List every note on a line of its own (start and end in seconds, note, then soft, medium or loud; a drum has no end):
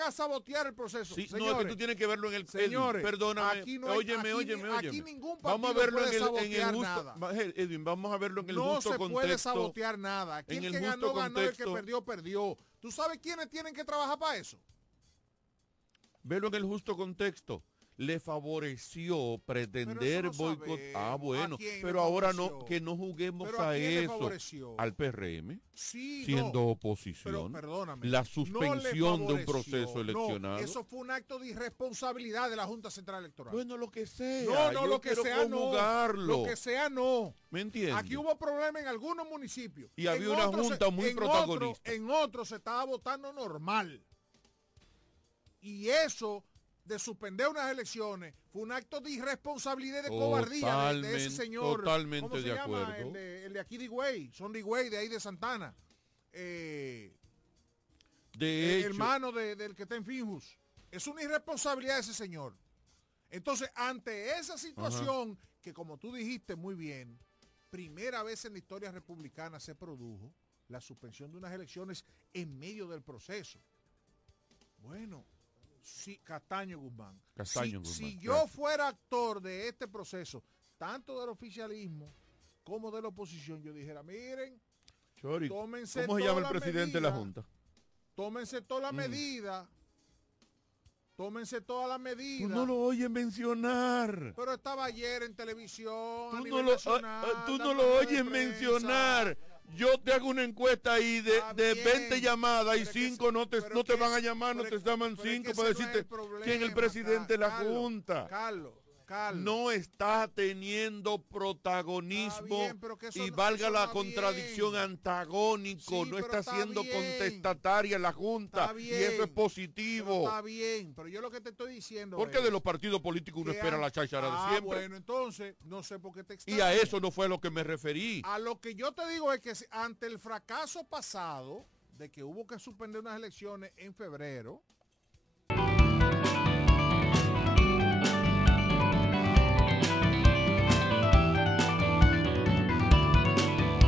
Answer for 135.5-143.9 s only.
135.50 135.76 E2 medium
135.50 135.77 B2 soft
135.50 135.76 E3 medium
135.50 136.91 F#3 soft
135.50 135.82 D4 medium
135.55 135.77 A1 medium
135.55 135.77 G4 soft
135.55 135.67 B4 medium
135.67 135.79 G4 medium
135.67 floor tom medium
135.78 137.57 D2 medium
135.78 136.00 D2 medium
135.78 136.23 E4 medium
135.78 136.00 D5 medium
135.78 kick medium
135.78 floor tom medium
135.90 floor tom medium
136.00 136.46 B3 medium
136.00 136.11 B4 medium
136.00 kick medium
136.00 floor tom medium
136.11 136.34 C#5 medium
136.11 floor tom medium
136.11 mid tom medium
136.23 138.01 D3 medium
136.23 136.66 E4 soft
136.23 snare medium
136.35 136.46 B4 medium
136.45 136.87 D2 medium
136.45 137.13 B3 medium
136.45 136.67 D5 medium
136.45 floor tom medium
136.45 mid tom medium
136.68 137.35 E4 medium
136.68 136.78 C#5 medium
136.68 kick loud
136.68 floor tom medium
136.79 137.01 D5 medium
136.89 137.00 A1 medium
136.89 137.57 A2 soft
136.89 138.69 F#3 soft
136.89 mid tom medium
137.01 137.22 D2 medium
137.01 137.13 A4 medium
137.01 floor tom medium
137.12 137.80 B3 medium
137.12 137.35 C#5 medium
137.12 snare medium
137.12 floor tom medium
137.12 mid tom medium
137.25 floor tom medium
137.35 137.46 A1 medium
137.35 137.55 E4 soft
137.35 137.46 B4 medium
137.46 137.56 E5 medium
137.46 floor tom medium
137.56 137.79 G1 medium
137.56 139.33 G2 medium
137.56 138.02 F#4 medium
137.56 137.79 D5 medium
137.56 kick loud
137.56 floor tom medium
137.80 138.24 A3 soft
137.80 137.91 G5 medium
137.80 floor tom medium
137.91 138.13 F#5 medium
137.91 floor tom medium
138.02 138.69 D3 medium
138.02 138.45 A4 medium
138.02 snare medium
138.13 138.22 D5 medium
138.23 138.65 G1 medium
138.23 138.92 A3 medium
138.23 138.46 D5 medium
138.23 floor tom medium
138.23 mid tom medium
138.46 139.13 A4 medium
138.46 138.57 F#5 medium
138.46 kick medium
138.46 floor tom medium
138.58 138.80 D5 medium
138.69 138.79 G1 medium
138.69 139.34 D3 medium
138.69 140.51 F#3 soft
138.69 mid tom medium
138.80 138.91 B4 medium
138.80 floor tom medium
138.91 139.02 F#1 medium
138.91 139.37 A3 medium
138.91 139.12 A4 medium
138.91 floor tom medium
138.91 mid tom medium
139.03 floor tom medium
139.12 139.34 G2 medium
139.12 139.37 F#4 medium
139.12 139.24 B4 medium
139.24 139.35 G4 medium
139.24 floor tom medium
139.35 139.57 C2 medium
139.35 139.80 C3 medium
139.35 139.81 D4 medium
139.35 139.57 D5 medium
139.35 kick medium
139.35 floor tom medium
139.49 floor tom medium
139.56 139.68 A3 soft
139.56 139.67 B4 medium
139.56 kick medium
139.56 floor tom medium
139.67 140.01 B3 soft
139.67 139.90 C5 medium
139.67 floor tom medium
139.67 mid tom medium
139.80 141.40 E3 soft
139.80 140.25 E4 soft
139.80 snare medium
139.90 140.02 B4 medium
140.01 140.44 C2 medium
140.01 140.13 A3 medium
140.01 140.23 D5 medium
140.01 floor tom medium
140.01 mid tom medium
140.13 140.69 B3 soft
140.24 140.91 D4 medium
140.24 140.35 C5 medium
140.24 kick medium
140.24 floor tom medium
140.35 140.58 D5 medium
140.47 140.57 G2 medium
140.47 141.11 G2 soft
140.47 mid tom medium
140.57 140.79 C2 medium
140.57 140.69 A4 medium
140.57 floor tom medium
140.67 140.82 A3 medium
140.67 140.90 C5 medium
140.67 snare medium
140.67 floor tom medium
140.67 mid tom medium
140.81 141.14 B3 soft
140.81 floor tom medium
140.90 141.02 A2 medium
140.90 141.14 D4 soft
140.90 141.02 B4 medium
141.03 141.10 E5 medium
141.03 floor tom medium
141.12 142.47 E2 medium
141.12 141.34 E2 loud
141.12 141.59 G4 medium
141.12 141.34 E5 medium
141.12 kick medium
141.12 floor tom medium
141.35 141.81 D4 soft
141.35 141.45 G5 medium
141.35 floor tom medium
141.46 141.69 F#5 medium
141.46 floor tom medium
141.58 142.89 E3 medium
141.58 142.03 A4 medium
141.58 snare medium
141.69 141.78 D5 medium
141.79 142.22 E2 medium
141.79 142.96 D4 medium
141.79 142.02 D5 medium
141.79 floor tom medium
141.79 mid tom medium
142.01 142.13 F#5 medium
142.01 kick loud
142.01 floor tom medium
142.13 142.35 D5 medium
142.25 142.35 E2 medium
142.25 142.89 B2 medium
142.25 143.87 F#3 soft
142.25 mid tom medium
142.35 142.45 B4 medium
142.35 floor tom medium
142.46 142.58 D2 medium
142.46 142.70 F#2 medium
142.46 142.69 A4 medium
142.46 floor tom medium
142.46 mid tom medium
142.57 floor tom medium
142.69 142.90 E2 medium
142.69 142.92 E2 medium
142.69 142.80 B4 medium
142.80 142.92 G4 medium
142.80 floor tom medium
142.91 143.13 D2 medium
142.91 143.87 D2 medium
142.91 143.37 E4 medium
142.91 143.14 D5 medium
142.91 kick medium
142.91 floor tom medium
143.03 floor tom medium
143.14 143.61 B3 medium
143.14 143.25 B4 medium
143.14 kick medium
143.14 floor tom medium
143.25 143.48 C#5 medium
143.25 floor tom medium
143.25 mid tom medium
143.37 143.87 D3 medium
143.37 143.82 E4 soft
143.37 snare medium
143.48 143.59 B4 medium
143.58 143.87 D2 medium
143.58 143.87 B3 medium
143.58 143.81 D5 medium
143.58 floor tom medium
143.58 mid tom medium
143.81 143.87 E4 medium
143.81 143.87 C#5 medium
143.81 kick loud
143.81 floor tom medium